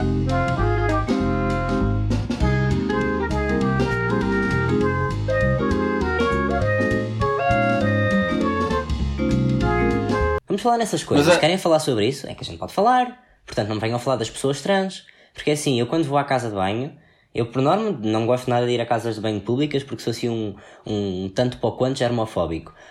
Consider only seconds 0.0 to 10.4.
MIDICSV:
0, 0, Header, 1, 7, 480
1, 0, Start_track
1, 0, Key_signature, -4, "minor"
1, 0, Tempo, 300451
1, 1909, Time_signature, 4, 2, 24, 8
1, 16589, End_track
2, 0, Start_track
2, 0, Title_t, "Muted trumpet"
2, 0, Program_c, 0, 59
2, 484, Note_on_c, 0, 65, 86
2, 881, Note_off_c, 0, 65, 0
2, 911, Note_on_c, 0, 67, 76
2, 965, Note_on_c, 0, 68, 87
2, 989, Note_off_c, 0, 67, 0
2, 1257, Note_off_c, 0, 68, 0
2, 1274, Note_on_c, 0, 68, 92
2, 1429, Note_off_c, 0, 68, 0
2, 1461, Note_on_c, 0, 67, 84
2, 1589, Note_off_c, 0, 67, 0
2, 1755, Note_on_c, 0, 65, 84
2, 3301, Note_off_c, 0, 65, 0
2, 3860, Note_on_c, 0, 68, 84
2, 4294, Note_off_c, 0, 68, 0
2, 4660, Note_on_c, 0, 72, 77
2, 5085, Note_off_c, 0, 72, 0
2, 5131, Note_on_c, 0, 70, 78
2, 5204, Note_off_c, 0, 70, 0
2, 5303, Note_on_c, 0, 68, 82
2, 5785, Note_on_c, 0, 67, 84
2, 5809, Note_off_c, 0, 68, 0
2, 6069, Note_off_c, 0, 67, 0
2, 6077, Note_on_c, 0, 70, 91
2, 6567, Note_on_c, 0, 72, 78
2, 6591, Note_off_c, 0, 70, 0
2, 6736, Note_on_c, 0, 70, 89
2, 6760, Note_off_c, 0, 72, 0
2, 7505, Note_off_c, 0, 70, 0
2, 7685, Note_on_c, 0, 72, 97
2, 8126, Note_off_c, 0, 72, 0
2, 8468, Note_on_c, 0, 75, 97
2, 8908, Note_off_c, 0, 75, 0
2, 8958, Note_on_c, 0, 73, 85
2, 9126, Note_on_c, 0, 72, 85
2, 9150, Note_off_c, 0, 73, 0
2, 9612, Note_on_c, 0, 70, 96
2, 9636, Note_off_c, 0, 72, 0
2, 9903, Note_off_c, 0, 70, 0
2, 9915, Note_on_c, 0, 73, 102
2, 10381, Note_on_c, 0, 77, 91
2, 10405, Note_off_c, 0, 73, 0
2, 10532, Note_off_c, 0, 77, 0
2, 10542, Note_on_c, 0, 75, 92
2, 11272, Note_off_c, 0, 75, 0
2, 11517, Note_on_c, 0, 73, 100
2, 11801, Note_on_c, 0, 77, 109
2, 11825, Note_off_c, 0, 73, 0
2, 12465, Note_off_c, 0, 77, 0
2, 12478, Note_on_c, 0, 75, 94
2, 13443, Note_on_c, 0, 73, 104
2, 13467, Note_off_c, 0, 75, 0
2, 13915, Note_off_c, 0, 73, 0
2, 13928, Note_on_c, 0, 72, 87
2, 14058, Note_off_c, 0, 72, 0
2, 15351, Note_on_c, 0, 68, 107
2, 16072, Note_off_c, 0, 68, 0
2, 16139, Note_on_c, 0, 72, 96
2, 16577, Note_off_c, 0, 72, 0
2, 16589, End_track
3, 0, Start_track
3, 0, Title_t, "Alto saxophone"
3, 0, Program_c, 1, 65
3, 433, Note_on_c, 1, 60, 72
3, 854, Note_off_c, 1, 60, 0
3, 879, Note_on_c, 1, 63, 55
3, 934, Note_on_c, 1, 65, 87
3, 958, Note_off_c, 1, 63, 0
3, 1224, Note_off_c, 1, 65, 0
3, 1234, Note_on_c, 1, 65, 72
3, 1408, Note_off_c, 1, 65, 0
3, 1416, Note_on_c, 1, 63, 74
3, 1554, Note_off_c, 1, 63, 0
3, 1733, Note_on_c, 1, 60, 73
3, 3289, Note_off_c, 1, 60, 0
3, 3830, Note_on_c, 1, 63, 61
3, 4278, Note_off_c, 1, 63, 0
3, 4618, Note_on_c, 1, 68, 69
3, 5062, Note_off_c, 1, 68, 0
3, 5110, Note_on_c, 1, 67, 63
3, 5187, Note_off_c, 1, 67, 0
3, 5273, Note_on_c, 1, 63, 60
3, 5768, Note_on_c, 1, 64, 67
3, 5792, Note_off_c, 1, 63, 0
3, 6043, Note_off_c, 1, 64, 0
3, 6052, Note_on_c, 1, 67, 80
3, 6548, Note_on_c, 1, 68, 77
3, 6572, Note_off_c, 1, 67, 0
3, 6741, Note_on_c, 1, 67, 80
3, 6765, Note_off_c, 1, 68, 0
3, 7507, Note_off_c, 1, 67, 0
3, 7677, Note_on_c, 1, 68, 76
3, 8122, Note_off_c, 1, 68, 0
3, 8440, Note_on_c, 1, 72, 84
3, 8893, Note_off_c, 1, 72, 0
3, 8937, Note_on_c, 1, 70, 71
3, 9116, Note_on_c, 1, 68, 78
3, 9140, Note_off_c, 1, 70, 0
3, 9608, Note_on_c, 1, 66, 79
3, 9632, Note_off_c, 1, 68, 0
3, 9869, Note_off_c, 1, 66, 0
3, 9878, Note_on_c, 1, 70, 89
3, 10375, Note_on_c, 1, 73, 73
3, 10399, Note_off_c, 1, 70, 0
3, 10549, Note_off_c, 1, 73, 0
3, 10559, Note_on_c, 1, 72, 81
3, 11280, Note_off_c, 1, 72, 0
3, 11528, Note_on_c, 1, 68, 78
3, 11820, Note_on_c, 1, 73, 89
3, 11844, Note_off_c, 1, 68, 0
3, 12466, Note_off_c, 1, 73, 0
3, 12475, Note_on_c, 1, 72, 80
3, 13422, Note_on_c, 1, 69, 77
3, 13446, Note_off_c, 1, 72, 0
3, 13891, Note_off_c, 1, 69, 0
3, 13901, Note_on_c, 1, 69, 66
3, 14037, Note_off_c, 1, 69, 0
3, 15369, Note_on_c, 1, 65, 82
3, 16082, Note_off_c, 1, 65, 0
3, 16148, Note_on_c, 1, 68, 85
3, 16582, Note_off_c, 1, 68, 0
3, 16589, End_track
4, 0, Start_track
4, 0, Title_t, "Vibraphone"
4, 0, Program_c, 2, 11
4, 0, Note_on_c, 2, 56, 58
4, 0, Note_on_c, 2, 60, 52
4, 0, Note_on_c, 2, 63, 56
4, 0, Note_on_c, 2, 67, 67
4, 252, Note_off_c, 2, 60, 0
4, 254, Note_off_c, 2, 56, 0
4, 256, Note_off_c, 2, 63, 0
4, 261, Note_off_c, 2, 67, 0
4, 1715, Note_on_c, 2, 56, 74
4, 1718, Note_on_c, 2, 60, 73
4, 1726, Note_on_c, 2, 63, 64
4, 1727, Note_on_c, 2, 67, 78
4, 2347, Note_off_c, 2, 56, 0
4, 2349, Note_off_c, 2, 60, 0
4, 2352, Note_off_c, 2, 63, 0
4, 2353, Note_off_c, 2, 67, 0
4, 2683, Note_on_c, 2, 56, 67
4, 2687, Note_on_c, 2, 60, 59
4, 2695, Note_on_c, 2, 63, 63
4, 2700, Note_on_c, 2, 67, 75
4, 2849, Note_off_c, 2, 56, 0
4, 2851, Note_off_c, 2, 60, 0
4, 2855, Note_off_c, 2, 63, 0
4, 2857, Note_off_c, 2, 67, 0
4, 4306, Note_on_c, 2, 58, 55
4, 4307, Note_on_c, 2, 56, 57
4, 4314, Note_on_c, 2, 60, 53
4, 4319, Note_on_c, 2, 63, 53
4, 4322, Note_on_c, 2, 67, 65
4, 5030, Note_off_c, 2, 58, 0
4, 5031, Note_off_c, 2, 56, 0
4, 5034, Note_off_c, 2, 60, 0
4, 5037, Note_off_c, 2, 63, 0
4, 5038, Note_off_c, 2, 67, 0
4, 5570, Note_on_c, 2, 55, 72
4, 5578, Note_on_c, 2, 58, 64
4, 5582, Note_on_c, 2, 60, 60
4, 5586, Note_on_c, 2, 64, 66
4, 5590, Note_on_c, 2, 70, 83
4, 5734, Note_off_c, 2, 55, 0
4, 5738, Note_off_c, 2, 58, 0
4, 5740, Note_off_c, 2, 60, 0
4, 5742, Note_off_c, 2, 64, 0
4, 5744, Note_off_c, 2, 70, 0
4, 6520, Note_on_c, 2, 55, 64
4, 6530, Note_on_c, 2, 58, 58
4, 6534, Note_on_c, 2, 60, 57
4, 6535, Note_on_c, 2, 64, 58
4, 6540, Note_on_c, 2, 67, 71
4, 7151, Note_off_c, 2, 55, 0
4, 7156, Note_off_c, 2, 58, 0
4, 7158, Note_off_c, 2, 60, 0
4, 7159, Note_off_c, 2, 64, 0
4, 7161, Note_off_c, 2, 67, 0
4, 7480, Note_on_c, 2, 56, 85
4, 7487, Note_on_c, 2, 60, 80
4, 7489, Note_on_c, 2, 63, 80
4, 7493, Note_on_c, 2, 68, 87
4, 7497, Note_on_c, 2, 65, 76
4, 7649, Note_off_c, 2, 56, 0
4, 7652, Note_off_c, 2, 60, 0
4, 7654, Note_off_c, 2, 63, 0
4, 7656, Note_off_c, 2, 68, 0
4, 7657, Note_off_c, 2, 65, 0
4, 8911, Note_on_c, 2, 56, 74
4, 8923, Note_on_c, 2, 60, 71
4, 8923, Note_on_c, 2, 63, 62
4, 8926, Note_on_c, 2, 65, 64
4, 8935, Note_on_c, 2, 67, 78
4, 9546, Note_off_c, 2, 56, 0
4, 9552, Note_off_c, 2, 60, 0
4, 9552, Note_off_c, 2, 63, 0
4, 9554, Note_off_c, 2, 65, 0
4, 9558, Note_off_c, 2, 67, 0
4, 10062, Note_on_c, 2, 56, 64
4, 10063, Note_on_c, 2, 61, 57
4, 10068, Note_on_c, 2, 66, 63
4, 10069, Note_on_c, 2, 65, 57
4, 10077, Note_on_c, 2, 70, 72
4, 10337, Note_off_c, 2, 56, 0
4, 10338, Note_off_c, 2, 61, 0
4, 10340, Note_off_c, 2, 66, 0
4, 10341, Note_off_c, 2, 65, 0
4, 10345, Note_off_c, 2, 70, 0
4, 10831, Note_on_c, 2, 60, 56
4, 10832, Note_on_c, 2, 56, 57
4, 10835, Note_on_c, 2, 63, 52
4, 10844, Note_on_c, 2, 66, 57
4, 10845, Note_on_c, 2, 69, 63
4, 11004, Note_off_c, 2, 56, 0
4, 11004, Note_off_c, 2, 60, 0
4, 11006, Note_off_c, 2, 63, 0
4, 11010, Note_off_c, 2, 66, 0
4, 11011, Note_off_c, 2, 69, 0
4, 11975, Note_on_c, 2, 56, 58
4, 11975, Note_on_c, 2, 61, 49
4, 11980, Note_on_c, 2, 63, 51
4, 11985, Note_on_c, 2, 65, 50
4, 11996, Note_on_c, 2, 73, 57
4, 12702, Note_off_c, 2, 56, 0
4, 12702, Note_off_c, 2, 61, 0
4, 12705, Note_off_c, 2, 63, 0
4, 12707, Note_off_c, 2, 65, 0
4, 12712, Note_off_c, 2, 73, 0
4, 13240, Note_on_c, 2, 57, 83
4, 13241, Note_on_c, 2, 61, 75
4, 13243, Note_on_c, 2, 63, 73
4, 13249, Note_on_c, 2, 72, 89
4, 13250, Note_on_c, 2, 65, 75
4, 13406, Note_off_c, 2, 57, 0
4, 13407, Note_off_c, 2, 61, 0
4, 13408, Note_off_c, 2, 63, 0
4, 13411, Note_off_c, 2, 72, 0
4, 13412, Note_off_c, 2, 65, 0
4, 14667, Note_on_c, 2, 57, 76
4, 14672, Note_on_c, 2, 63, 63
4, 14676, Note_on_c, 2, 61, 66
4, 14677, Note_on_c, 2, 65, 67
4, 14684, Note_on_c, 2, 72, 78
4, 15299, Note_off_c, 2, 57, 0
4, 15302, Note_off_c, 2, 63, 0
4, 15304, Note_off_c, 2, 61, 0
4, 15305, Note_off_c, 2, 65, 0
4, 15308, Note_off_c, 2, 72, 0
4, 15641, Note_on_c, 2, 56, 83
4, 15651, Note_on_c, 2, 60, 74
4, 15651, Note_on_c, 2, 61, 71
4, 15656, Note_on_c, 2, 65, 79
4, 15662, Note_on_c, 2, 70, 90
4, 15804, Note_off_c, 2, 56, 0
4, 15809, Note_off_c, 2, 60, 0
4, 15809, Note_off_c, 2, 61, 0
4, 15812, Note_off_c, 2, 65, 0
4, 15815, Note_off_c, 2, 70, 0
4, 16589, End_track
5, 0, Start_track
5, 0, Title_t, "Upright bass"
5, 0, Program_c, 3, 32
5, 0, Note_on_c, 3, 29, 78
5, 704, Note_off_c, 3, 29, 0
5, 747, Note_on_c, 3, 28, 69
5, 914, Note_off_c, 3, 28, 0
5, 923, Note_on_c, 3, 32, 73
5, 1661, Note_off_c, 3, 32, 0
5, 1905, Note_on_c, 3, 29, 83
5, 2821, Note_off_c, 3, 29, 0
5, 2877, Note_on_c, 3, 32, 82
5, 3470, Note_off_c, 3, 32, 0
5, 3512, Note_on_c, 3, 36, 46
5, 3646, Note_off_c, 3, 36, 0
5, 3656, Note_on_c, 3, 33, 57
5, 3812, Note_off_c, 3, 33, 0
5, 3835, Note_on_c, 3, 36, 83
5, 4292, Note_off_c, 3, 36, 0
5, 4301, Note_on_c, 3, 41, 73
5, 4463, Note_off_c, 3, 41, 0
5, 4463, Note_on_c, 3, 39, 57
5, 4611, Note_off_c, 3, 39, 0
5, 4621, Note_on_c, 3, 36, 61
5, 4763, Note_off_c, 3, 36, 0
5, 4773, Note_on_c, 3, 39, 76
5, 5248, Note_off_c, 3, 39, 0
5, 5260, Note_on_c, 3, 37, 82
5, 5722, Note_off_c, 3, 37, 0
5, 5731, Note_on_c, 3, 36, 78
5, 6195, Note_off_c, 3, 36, 0
5, 6204, Note_on_c, 3, 34, 77
5, 6685, Note_off_c, 3, 34, 0
5, 6700, Note_on_c, 3, 31, 80
5, 7164, Note_off_c, 3, 31, 0
5, 7174, Note_on_c, 3, 28, 87
5, 7635, Note_off_c, 3, 28, 0
5, 7644, Note_on_c, 3, 29, 82
5, 8117, Note_off_c, 3, 29, 0
5, 8127, Note_on_c, 3, 32, 78
5, 8606, Note_off_c, 3, 32, 0
5, 8620, Note_on_c, 3, 36, 78
5, 8905, Note_off_c, 3, 36, 0
5, 9095, Note_on_c, 3, 41, 84
5, 9569, Note_off_c, 3, 41, 0
5, 9585, Note_on_c, 3, 39, 74
5, 10054, Note_off_c, 3, 39, 0
5, 10068, Note_on_c, 3, 37, 79
5, 10532, Note_off_c, 3, 37, 0
5, 10542, Note_on_c, 3, 44, 81
5, 11012, Note_off_c, 3, 44, 0
5, 11020, Note_on_c, 3, 45, 81
5, 11487, Note_off_c, 3, 45, 0
5, 11496, Note_on_c, 3, 49, 80
5, 11956, Note_off_c, 3, 49, 0
5, 11965, Note_on_c, 3, 46, 81
5, 12443, Note_off_c, 3, 46, 0
5, 12460, Note_on_c, 3, 44, 81
5, 12930, Note_off_c, 3, 44, 0
5, 12937, Note_on_c, 3, 43, 86
5, 13104, Note_off_c, 3, 43, 0
5, 13104, Note_on_c, 3, 41, 50
5, 13242, Note_off_c, 3, 41, 0
5, 13252, Note_on_c, 3, 37, 59
5, 13402, Note_off_c, 3, 37, 0
5, 13412, Note_on_c, 3, 41, 74
5, 13875, Note_off_c, 3, 41, 0
5, 13884, Note_on_c, 3, 39, 83
5, 14357, Note_off_c, 3, 39, 0
5, 14367, Note_on_c, 3, 37, 80
5, 14836, Note_off_c, 3, 37, 0
5, 14845, Note_on_c, 3, 36, 93
5, 15320, Note_off_c, 3, 36, 0
5, 15340, Note_on_c, 3, 34, 89
5, 15807, Note_off_c, 3, 34, 0
5, 15818, Note_on_c, 3, 32, 86
5, 16275, Note_off_c, 3, 32, 0
5, 16285, Note_on_c, 3, 39, 79
5, 16589, Note_off_c, 3, 39, 0
5, 16589, End_track
6, 0, Start_track
6, 0, Title_t, "Muted upright bass strokes"
6, 1714, Note_on_c, 9, 29, 37
6, 1874, Note_off_c, 9, 29, 0
6, 8924, Note_on_c, 9, 29, 39
6, 9084, Note_off_c, 9, 29, 0
6, 16589, End_track
7, 0, Start_track
7, 0, Title_t, "Drums"
7, 467, Note_on_c, 9, 44, 53
7, 467, Note_on_c, 9, 51, 61
7, 627, Note_off_c, 9, 44, 0
7, 627, Note_off_c, 9, 51, 0
7, 767, Note_on_c, 9, 51, 64
7, 926, Note_off_c, 9, 51, 0
7, 1423, Note_on_c, 9, 37, 57
7, 1423, Note_on_c, 9, 44, 53
7, 1423, Note_on_c, 9, 51, 65
7, 1582, Note_off_c, 9, 37, 0
7, 1582, Note_off_c, 9, 44, 0
7, 1582, Note_off_c, 9, 51, 0
7, 1732, Note_on_c, 9, 38, 71
7, 1732, Note_on_c, 9, 51, 64
7, 1892, Note_off_c, 9, 38, 0
7, 1892, Note_off_c, 9, 51, 0
7, 2395, Note_on_c, 9, 44, 43
7, 2395, Note_on_c, 9, 51, 59
7, 2555, Note_off_c, 9, 44, 0
7, 2555, Note_off_c, 9, 51, 0
7, 2697, Note_on_c, 9, 38, 34
7, 2697, Note_on_c, 9, 51, 43
7, 2857, Note_off_c, 9, 38, 0
7, 2857, Note_off_c, 9, 51, 0
7, 2880, Note_on_c, 9, 48, 39
7, 3039, Note_off_c, 9, 48, 0
7, 3360, Note_on_c, 9, 38, 68
7, 3360, Note_on_c, 9, 44, 48
7, 3520, Note_off_c, 9, 38, 0
7, 3520, Note_off_c, 9, 44, 0
7, 3666, Note_on_c, 9, 38, 66
7, 3826, Note_off_c, 9, 38, 0
7, 3837, Note_on_c, 9, 49, 72
7, 3840, Note_on_c, 9, 36, 68
7, 3997, Note_off_c, 9, 49, 0
7, 4000, Note_off_c, 9, 36, 0
7, 4325, Note_on_c, 9, 44, 47
7, 4325, Note_on_c, 9, 51, 55
7, 4485, Note_off_c, 9, 44, 0
7, 4485, Note_off_c, 9, 51, 0
7, 4630, Note_on_c, 9, 51, 46
7, 4789, Note_off_c, 9, 51, 0
7, 4808, Note_on_c, 9, 51, 51
7, 4968, Note_off_c, 9, 51, 0
7, 5283, Note_on_c, 9, 44, 58
7, 5283, Note_on_c, 9, 51, 67
7, 5443, Note_off_c, 9, 44, 0
7, 5443, Note_off_c, 9, 51, 0
7, 5578, Note_on_c, 9, 51, 44
7, 5738, Note_off_c, 9, 51, 0
7, 5767, Note_on_c, 9, 51, 68
7, 5926, Note_off_c, 9, 51, 0
7, 6063, Note_on_c, 9, 38, 80
7, 6063, Note_on_c, 9, 51, 60
7, 6223, Note_off_c, 9, 38, 0
7, 6223, Note_off_c, 9, 51, 0
7, 6244, Note_on_c, 9, 44, 51
7, 6404, Note_off_c, 9, 44, 0
7, 6549, Note_on_c, 9, 51, 46
7, 6708, Note_off_c, 9, 51, 0
7, 6724, Note_on_c, 9, 51, 61
7, 6883, Note_on_c, 9, 38, 27
7, 6884, Note_off_c, 9, 51, 0
7, 7043, Note_off_c, 9, 38, 0
7, 7045, Note_on_c, 9, 38, 38
7, 7198, Note_on_c, 9, 44, 55
7, 7198, Note_on_c, 9, 51, 67
7, 7205, Note_off_c, 9, 38, 0
7, 7358, Note_off_c, 9, 44, 0
7, 7358, Note_off_c, 9, 51, 0
7, 7494, Note_on_c, 9, 51, 45
7, 7654, Note_off_c, 9, 51, 0
7, 7679, Note_on_c, 9, 51, 57
7, 7838, Note_off_c, 9, 51, 0
7, 8154, Note_on_c, 9, 44, 48
7, 8154, Note_on_c, 9, 51, 66
7, 8314, Note_off_c, 9, 44, 0
7, 8314, Note_off_c, 9, 51, 0
7, 8462, Note_on_c, 9, 51, 44
7, 8622, Note_off_c, 9, 51, 0
7, 8636, Note_on_c, 9, 51, 55
7, 8796, Note_off_c, 9, 51, 0
7, 9121, Note_on_c, 9, 44, 61
7, 9121, Note_on_c, 9, 51, 64
7, 9281, Note_off_c, 9, 44, 0
7, 9281, Note_off_c, 9, 51, 0
7, 9602, Note_on_c, 9, 51, 59
7, 9761, Note_off_c, 9, 51, 0
7, 9903, Note_on_c, 9, 38, 73
7, 9903, Note_on_c, 9, 51, 64
7, 10062, Note_off_c, 9, 38, 0
7, 10062, Note_off_c, 9, 51, 0
7, 10087, Note_on_c, 9, 44, 47
7, 10246, Note_off_c, 9, 44, 0
7, 10391, Note_on_c, 9, 51, 48
7, 10551, Note_off_c, 9, 51, 0
7, 10568, Note_on_c, 9, 51, 57
7, 10728, Note_off_c, 9, 51, 0
7, 10861, Note_on_c, 9, 38, 51
7, 11021, Note_off_c, 9, 38, 0
7, 11035, Note_on_c, 9, 44, 55
7, 11035, Note_on_c, 9, 51, 68
7, 11195, Note_off_c, 9, 44, 0
7, 11195, Note_off_c, 9, 51, 0
7, 11522, Note_on_c, 9, 51, 61
7, 11682, Note_off_c, 9, 51, 0
7, 11993, Note_on_c, 9, 44, 56
7, 11993, Note_on_c, 9, 51, 59
7, 12152, Note_off_c, 9, 44, 0
7, 12152, Note_off_c, 9, 51, 0
7, 12156, Note_on_c, 9, 38, 30
7, 12291, Note_on_c, 9, 51, 50
7, 12311, Note_off_c, 9, 38, 0
7, 12311, Note_on_c, 9, 38, 45
7, 12450, Note_off_c, 9, 51, 0
7, 12470, Note_on_c, 9, 51, 60
7, 12471, Note_off_c, 9, 38, 0
7, 12630, Note_off_c, 9, 51, 0
7, 12950, Note_on_c, 9, 44, 56
7, 12950, Note_on_c, 9, 51, 64
7, 13110, Note_off_c, 9, 44, 0
7, 13110, Note_off_c, 9, 51, 0
7, 13250, Note_on_c, 9, 38, 35
7, 13410, Note_off_c, 9, 38, 0
7, 13435, Note_on_c, 9, 51, 60
7, 13594, Note_off_c, 9, 51, 0
7, 13730, Note_on_c, 9, 38, 57
7, 13890, Note_off_c, 9, 38, 0
7, 13906, Note_on_c, 9, 38, 36
7, 13906, Note_on_c, 9, 44, 49
7, 13906, Note_on_c, 9, 51, 65
7, 14066, Note_off_c, 9, 38, 0
7, 14066, Note_off_c, 9, 44, 0
7, 14066, Note_off_c, 9, 51, 0
7, 14207, Note_on_c, 9, 36, 58
7, 14210, Note_on_c, 9, 51, 74
7, 14367, Note_off_c, 9, 36, 0
7, 14370, Note_off_c, 9, 51, 0
7, 14869, Note_on_c, 9, 44, 51
7, 14869, Note_on_c, 9, 51, 69
7, 15029, Note_off_c, 9, 44, 0
7, 15029, Note_off_c, 9, 51, 0
7, 15166, Note_on_c, 9, 51, 48
7, 15326, Note_off_c, 9, 51, 0
7, 15345, Note_on_c, 9, 51, 73
7, 15505, Note_off_c, 9, 51, 0
7, 15825, Note_on_c, 9, 44, 55
7, 15825, Note_on_c, 9, 51, 59
7, 15984, Note_off_c, 9, 44, 0
7, 15984, Note_off_c, 9, 51, 0
7, 16122, Note_on_c, 9, 38, 82
7, 16122, Note_on_c, 9, 51, 64
7, 16281, Note_off_c, 9, 38, 0
7, 16281, Note_off_c, 9, 51, 0
7, 16589, End_track
0, 0, End_of_file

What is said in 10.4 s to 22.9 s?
Vamos falar nessas coisas. É- Querem falar sobre isso? É que a gente pode falar. Portanto, não me venham a falar das pessoas trans. Porque assim, eu quando vou à casa de banho, eu por norma não gosto nada de ir a casas de banho públicas porque sou assim um, um tanto para quanto germofóbico.